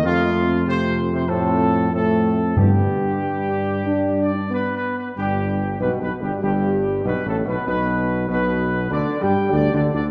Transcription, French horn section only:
X:1
M:4/4
L:1/16
Q:1/4=96
K:Gmix
V:1 name="French horn section"
[A,C]4 [A,C]4 [A,C]4 [A,C]4 | [G,B,]4 G,4 D3 z B,4 | [K:G] G,4 (3B,2 B,2 G,2 G,4 (3B,2 A,2 B,2 | B,4 B,4 D2 G2 (3D2 D2 D2 |]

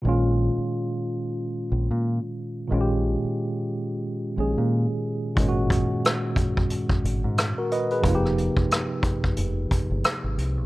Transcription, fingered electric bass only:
X:1
M:4/4
L:1/16
Q:"Swing 16ths" 1/4=90
K:Bbdor
V:1 name="Fingered electric bass" clef=bass
B,,,3 z6 z B,,, B,,2 z3 | B,,,3 z6 z B,,, B,,2 z3 | A,,,3 z6 z A,,, A,,2 z3 | F,,,3 z4 z F,,,2 z G,,, z A,,, C,, _C,, |]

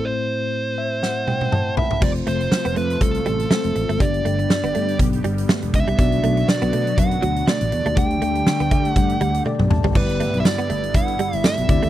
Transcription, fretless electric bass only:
X:1
M:4/4
L:1/16
Q:"Swing 16ths" 1/4=121
K:G
V:1 name="Fretless electric bass" clef=bass
z16 | =F,,,2 F,,,2 z F,,, =F,,2 C,,2 A,,,2 z F,,, A,,, _A,,, | G,,,2 G,,,2 z G,,, G,,2 B,,,2 G,,,2 z E,,, ^C,, =C,, | B,,,2 B,,,2 z B,,, B,,2 F,,2 D,,2 z A,,, E,, _E,, |
D,,2 D,,2 z D,, D,2 G,,2 D,,2 z B,,, A,,, _A,,, | G,,,3 B,,, z2 G,,,2 G,,2 z G,,, z B,,, D,, _E,, |]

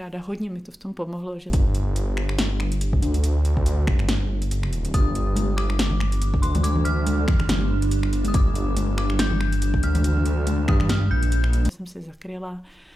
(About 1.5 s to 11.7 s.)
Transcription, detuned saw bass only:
X:1
M:4/4
L:1/8
Q:"Swing 16ths" 1/4=141
K:Gm
V:1 name="Detuned saw bass" clef=bass
G,,,4 G,,,3 D,,- | D,,3 G,,,4- G,,, | G,,,4 G,,,3 D,,- | D,,3 z G,,,4 |
G,,,4 G,,,3 D,,- | D,,3 G,,2 B,,,3 |]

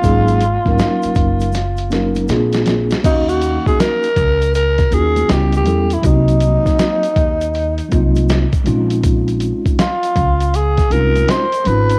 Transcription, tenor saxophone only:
X:1
M:4/4
L:1/16
Q:"Swing 16ths" 1/4=80
K:Bbm
V:1 name="Tenor saxophone"
F12 z4 | E G2 A B4 B2 A2 =G G2 =E | E12 z4 | z4 F4 A2 B2 c2 _c2 |]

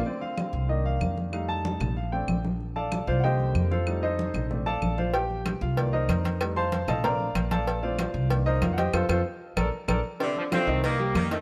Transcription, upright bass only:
X:1
M:4/4
L:1/8
Q:1/4=189
K:Bb
V:1 name="Upright bass" clef=bass
z3 C,,3 F,,2- | F,,3 B,,,3 B,,,2- | B,,,3 C,,3 F,,2- | F,,3 B,,,3 B,,,2- |
B,,,3 C,,3 F,,2- | F,,3 B,,,3 B,,,2- | B,,,3 C,,3 F,,2 | F,, F,, z2 B,,, z B,,, z |
z3 C,,3 F,,2 |]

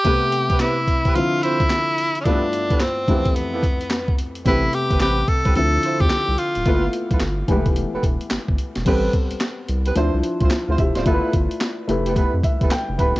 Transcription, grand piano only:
X:1
M:4/4
L:1/16
Q:"Swing 16ths" 1/4=109
K:Am
V:1 name="Grand piano"
z16 | z16 | z16 | z16 |
z12 z [Ec] [Ge] [Fd]- | [Fd] z8 z e2 g2 b2 |]
V:2 name="Grand piano"
[C,A,B,G]8 [D,F,CE]8 | [G,,A,B,EF]6 [F,,E,A,B,G]8- [F,,E,A,B,G]2 | [C,A,B,G]8 [D,F,CE]8 | [A,_B,=B,EF]6 [E,^G,A,B,=G]8- [E,^G,A,B,=G]2 |
[G,B,CA]8 [F,DEc]8 | [A,EFAB]6 [A,EGB]8- [A,EGB]2 |]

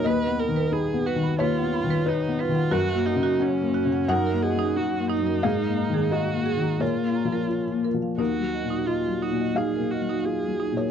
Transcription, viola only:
X:1
M:4/4
L:1/8
Q:1/4=88
K:Ebm
V:1 name="Viola"
=B _B A ^F =F2 ^D F | G E D2 B A G E- | E2 G2 F3 z | G2 F G A G A2 |]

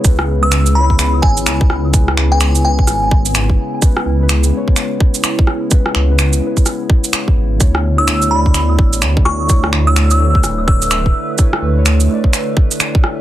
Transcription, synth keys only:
X:1
M:4/4
L:1/16
Q:"Swing 16ths" 1/4=127
K:Bdor
V:1 name="Synth keys"
[G,CEB]3 [G,CEB]3 [G,CEc]8- [G,CEc]2 | [G,CEB] z2 [G,CEB]3 [G,CEB]8- [G,CEB]2 | [G,CEB]3 [G,CEB]3 [G,CEc]8- [G,CEc]2 | [G,CEB] z2 [G,CEB]3 [G,CEB]8- [G,CEB]2 |
[A,DEc]3 [A,DEc]3 [A,DEd]8- [A,DEd]2 | [A,DEc] z2 [A,DEc]3 [A,DEc]8- [A,DEc]2 | [A,DEc]3 [A,DEc]3 [A,DEd]8- [A,DEd]2 |]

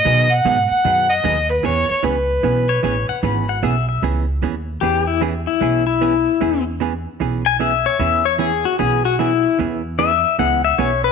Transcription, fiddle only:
X:1
M:4/4
L:1/8
Q:"Swing" 1/4=151
K:E
V:1 name="Fiddle"
d f2 f2 d2 B | c c B6 | z8 | z8 |
z8 | z8 | z8 |]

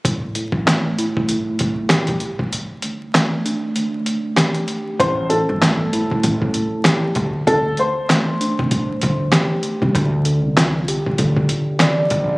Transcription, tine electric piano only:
X:1
M:4/4
L:1/8
Q:"Swing 16ths" 1/4=97
K:Aphr
V:1 name="Tine electric piano" clef=bass
A,, A,, A, E A,,2 G z | D,, D,, A, D D,,2 G2 | A,, A,, A, E A,,2 G z | D,, D,, A, D D,,2 G2 |
D, D, F G D,2 d2 |]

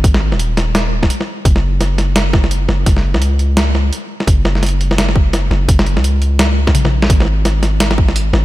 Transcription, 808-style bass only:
X:1
M:4/4
L:1/16
Q:"Swing 16ths" 1/4=170
K:F#
V:1 name="808-style bass" clef=bass
G,,,3 D,,,8- D,,, z4 | F,,,12- F,,,2 F,,,2 | F,,,3 C,,8- C,, z4 | F,,,12- F,,,2 F,,,2 |
F,,,3 C,,8- C,, A,,,4 | G,,,12- G,,,2 G,,,2 |]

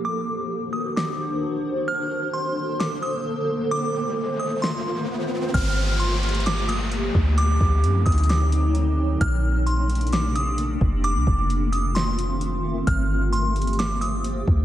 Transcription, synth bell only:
X:1
M:4/4
L:1/8
Q:1/4=131
K:Gm
V:1 name="Synth bell"
d'3 e' d'4 | f'2 c'2 d' e' z2 | d'3 e' c'4 | f'2 c'2 d' e' z2 |
d'3 e' d'4 | f'2 c'2 d' e' z2 | d'3 e' c'4 | f'2 c'2 d' e' z2 |]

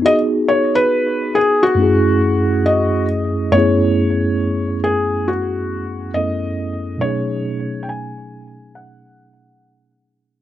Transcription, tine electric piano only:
X:1
M:4/4
L:1/8
Q:"Swing 16ths" 1/4=69
K:F#dor
V:1 name="Tine electric piano"
[B,DFG]4 [F,,A,CEG]4 | [F,,A,B,CEG]6 [F,,A,B,CEA]2 | [B,,F,A,CDG]8 |]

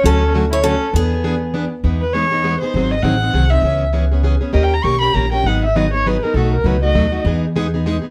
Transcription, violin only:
X:1
M:3/4
L:1/8
Q:"Swing" 1/4=200
K:Emix
V:1 name="Violin"
C2 z E C2 | B,4- B, z | [K:E] z B c3 =c- | =c d f3 e- |
e z4 z | (3d =g ^a c' b a g | f e d c B ^A | A ^A B d3 |
z6 |]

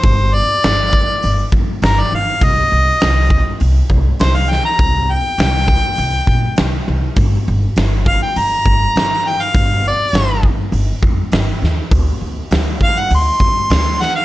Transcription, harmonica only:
X:1
M:4/4
L:1/16
Q:1/4=101
K:Cdor
V:1 name="Harmonica"
c2 d8 z2 B d f2 | e8 z4 c f g b- | b2 g12 z2 | z6 f g b6 g f- |
f2 d4 z8 z2 | z6 ^e ^f c'6 f e |]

